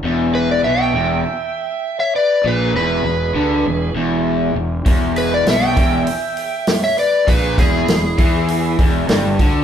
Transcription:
<<
  \new Staff \with { instrumentName = "Electric slide guitar" } { \time 4/4 \key e \mixolydian \tempo 4 = 99 r8 b'16 d''16 e''16 g''2 e''16 d''8 | b'8 b'2 r4. | r8 b'16 d''16 e''16 g''2 e''16 d''8 | b'8 gis'2 r4. | }
  \new Staff \with { instrumentName = "Lead electric guitar" } { \time 4/4 \key e \mixolydian r8 gis'16 b'16 b'16 e''2 cis''16 b'8 | gis'8 gis'2 r4. | r8 gis'16 b'16 b'16 e''2 cis''16 b'8 | gis'8 e'2 r4. | }
  \new Staff \with { instrumentName = "Overdriven electric guitar" } { \clef bass \time 4/4 \key e \mixolydian e,4 b,8 e,8 r2 | ais,8 e,8 e,8 d8 e,8 e,4 e,8 | e,4 b,8 e,8 r2 | ais,8 e,8 e,8 e4 e,8 g,8 d8 | }
  \new Staff \with { instrumentName = "Fingered electric bass" } { \clef bass \time 4/4 \key e \mixolydian e,,4 b,,8 e,,8 r2 | ais,,8 e,,8 e,,8 d,8 e,,8 e,,4 e,,8 | e,,4 b,,8 e,,8 r2 | ais,,8 e,,8 e,,8 e,4 e,,8 g,,8 d,8 | }
  \new DrumStaff \with { instrumentName = "Drums" } \drummode { \time 4/4 r4 r4 r4 r4 | r4 r4 r4 r4 | <hho bd>8 hho8 <hho sn>8 <hho bd>8 hho8 hho8 <hho sn>8 hho8 | <hho bd>8 <hho bd>8 <hho sn>8 <hho bd>8 hho8 <hho bd>8 <hho sn>8 <hho bd>8 | }
>>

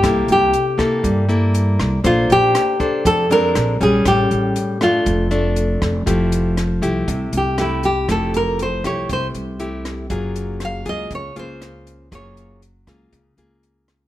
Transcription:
<<
  \new Staff \with { instrumentName = "Nylon-string guitar" } { \time 4/4 \key f \major \tempo 4 = 119 g'8 g'2 r4. | f'8 g'4. a'8 bes'4 aes'8 | g'4. f'2 r8 | r2 r8 g'8 e'8 g'8 |
a'8 bes'8 c''8 des''8 c''8 r4. | r4 f''8 ees''8 des''8 c''4. | des''4 r2. | }
  \new Staff \with { instrumentName = "Nylon-string guitar" } { \time 4/4 \key f \major << { <bes e' a'>4 r8 <bes e' a'>4 <bes e' a'>4. | <d' a' c''>4. <d' a' c''>4 <aes c' d'>4 <g des'>8~ | <g des'>4. <a d'>4 <a d'>4. | <a e' g'>4 r8 <a e' g'>4. <a e' g'>8 r8 |
<a e' g'>4. <a e' g'>4. <a e' g'>4 | <bes f' aes'>4. <bes f' aes'>4 <bes f' aes'>4. | <bes f' aes'>4 r8 <bes f' aes'>4 <bes f' aes'>4. | } \\ { c2 g2 | bes2 f4 r4 | a,2 f,2 | f2 c2 |
f2 c2 | ges2 des2 | ges2 des2 | } >> }
  \new Staff \with { instrumentName = "Upright bass" } { \clef bass \time 4/4 \key f \major c,8 c,8 r4 g,4. c,8 | bes,,8 bes,,8 r4 f,4 bes,,8 bes,,8 | a,,8 a,,8 r4 f,,4. f,,8 | f,,4. c,8 c,8 c,4. |
f,,4. c,8 c,8 c,4. | ges,,4. des,8 des,8 des,4. | ges,,4. des,8 des,8 des,4. | }
  \new DrumStaff \with { instrumentName = "Drums" } \drummode { \time 4/4 <hh bd ss>8 hh8 hh8 <hh bd ss>8 <hh bd>8 hh8 hh8 <hh ss>8 | <hh bd>8 hh8 <hh ss>8 <hh bd>8 <hh bd>8 hh8 <hh ss>8 hh8 | <hh bd ss>8 hh8 hh8 <hh ss>8 <hh bd>8 hh8 hh8 <hh bd ss>8 | <hh bd>8 hh8 <hh ss>8 hh8 <hh bd>8 hh8 <hh ss>8 hh8 |
<hh bd ss>8 hh8 hh8 <hh ss>8 <hh bd>8 hh8 hh8 <hh ss>8 | <hh bd>8 hh8 <hh ss>8 hh8 <hh bd>8 hh8 <hh ss>8 hh8 | <hh bd ss>8 hh8 hh8 <hh bd ss>8 <hh bd>8 hh8 hh8 <hh ss>8 | }
>>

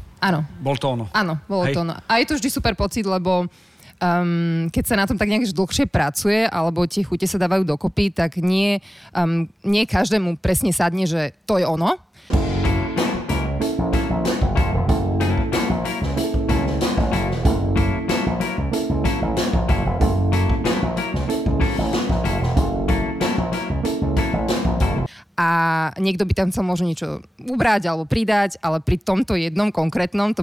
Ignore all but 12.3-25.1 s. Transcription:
<<
  \new Staff \with { instrumentName = "Clean electric guitar" } { \time 4/4 \key fis \mixolydian \tempo 4 = 94 r8 <fis ais e' a'>8 <fis ais e' a'>8 <fis ais e' ais'>16 r8. <fis ais e' a'>16 r8. <fis ais e' a'>16 r16 | r8 <fis ais e' a'>8 <fis ais e' a'>8 <fis ais e' ais'>16 r8. <fis ais e' a'>16 r8. <fis ais e' a'>8 | r8 <fis ais e' a'>8 <fis ais e' a'>8 <fis ais e' ais'>16 r8. <fis ais e' a'>16 r8. <fis ais e' a'>16 r16 | r8 <fis ais e' a'>8 <fis ais e' a'>8 <fis ais e' ais'>16 r8. <fis ais e' a'>16 r8. <fis ais e' a'>16 r16 |
r8 <fis ais e' a'>8 <fis ais e' a'>8 <fis ais e' ais'>16 r8. <fis ais e' a'>16 r8. <fis ais e' a'>16 r16 | }
  \new Staff \with { instrumentName = "Reed electric piano" } { \time 4/4 \key fis \mixolydian <ais cis' e' a'>4~ <ais cis' e' a'>16 r8. <ais cis' e' a'>4~ <ais cis' e' a'>16 r8. | <a ais cis' e' a'>4~ <a ais cis' e' a'>16 r8. <ais cis' e' gis' a'>4~ <ais cis' e' gis' a'>16 r8. | <a ais cis' e' a'>4~ <a ais cis' e' a'>16 r8. <ais cis' e' a'>4~ <ais cis' e' a'>16 r8. | <a ais cis' e' a'>4~ <a ais cis' e' a'>16 r8. <ais cis' e' a'>4~ <ais cis' e' a'>16 r8. |
<ais cis' e' gis' a'>4~ <ais cis' e' gis' a'>16 r8. <ais cis' e' a'>4~ <ais cis' e' a'>16 r8. | }
  \new Staff \with { instrumentName = "Slap bass" } { \clef bass \time 4/4 \key fis \mixolydian fis,,8. r8. cis,8 r16 ais,,16 r16 ais,,16 r16 fis,,16 fis,,16 e,,16 | fis,,8. r8 ais,,16 r16 cis,16 r8 cis,8 r16 a,,16 fis,,16 e,,16 | fis,,8. r8 ais,,16 r16 cis,16 r16 cis,16 r16 a,,16 r16 ais,,16 fis,,16 e,,16 | fis,,8. r8 ais,,16 r16 cis,16 r16 cis,16 r16 a,,16 r16 ais,,16 fis,,16 e,,16 |
fis,,8. r8 ais,,16 r16 cis,16 r16 cis,16 r16 a,,16 r16 ais,,16 fis,,16 e,,16 | }
  \new DrumStaff \with { instrumentName = "Drums" } \drummode { \time 4/4 <cymc bd>8 <hh bd>8 <hh sn>8 <hh sn>8 hh8 <hh bd sn>8 <hh sn>16 bd16 <hh bd>8 | <hh bd>8 hh16 bd16 <hh sn>8 hh16 sn16 hh16 bd16 <hh bd sn>16 sn16 <hh sn>16 <bd sn>16 hh16 sn16 | <hh bd>8 <hh bd>8 <hh sn>8 <hh sn>8 hh8 <hh bd sn>8 <hh sn>16 bd16 <hh bd>8 | <hh bd>8 hh16 bd16 <hh sn>8 hh16 sn16 hh16 bd16 <hho bd sn>16 sn16 <hh sn>16 <bd sn>16 hh16 sn16 |
<hh bd>8 <hh bd>8 <hh sn>8 <hh sn>8 hh8 <hh bd sn>8 <hh sn>16 bd16 <hh bd>8 | }
>>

